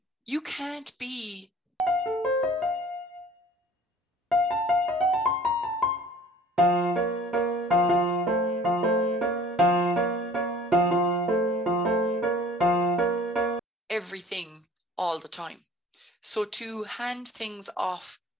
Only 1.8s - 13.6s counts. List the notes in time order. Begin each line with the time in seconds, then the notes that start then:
1.87 F5
2.06 A4
2.25 C5
2.43 D#5
2.62 F5
4.32 F5
4.51 A5
4.69 F5
4.88 D#5
5.01 F#5
5.13 A5
5.26 C6
5.45 A#5
5.63 A5
5.82 C6
6.58 F3 F4 F5
6.96 A#3 A#4 C#5
7.33 A#3 A#4 C#5
7.70 F3 F4 F5
7.89 F3 F4 F5
8.27 A3 A4 C5
8.64 F3 F4 F5
8.83 A3 A4 C5
9.21 A#3 A#4 C#5
9.59 F3 F4 F5
9.96 A#3 A#4 C#5
10.34 A#3 A#4 C#5
10.72 F3 F4 F5
10.91 F3 F4 F5
11.28 A3 A4 C5
11.66 F3 F4 F5
11.85 A3 A4 C5
12.22 A#3 A#4 C#5
12.60 F3 F4 F5
12.98 A#3 A#4 C#5
13.35 A#3 A#4 C#5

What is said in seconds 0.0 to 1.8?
you can't be